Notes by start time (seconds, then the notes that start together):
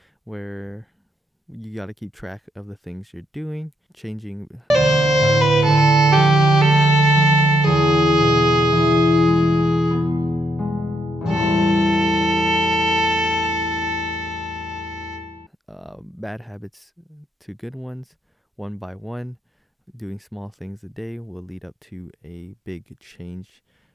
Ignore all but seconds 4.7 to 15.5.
Already playing: A3 B3
4.75 D2 C5
5.21 A2
5.41 B4
5.64 D3 A4
6.12 F3 G4
6.62 A3 A4
7.15 F3
7.63 E2 G#4
8.20 B2
8.71 E3
9.27 G#3
9.91 B3
10.59 G#3
11.21 A1 E2
11.28 G3 A4
11.32 A3 C4
11.40 E4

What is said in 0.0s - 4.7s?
where you got to keep track of the things you're doing changing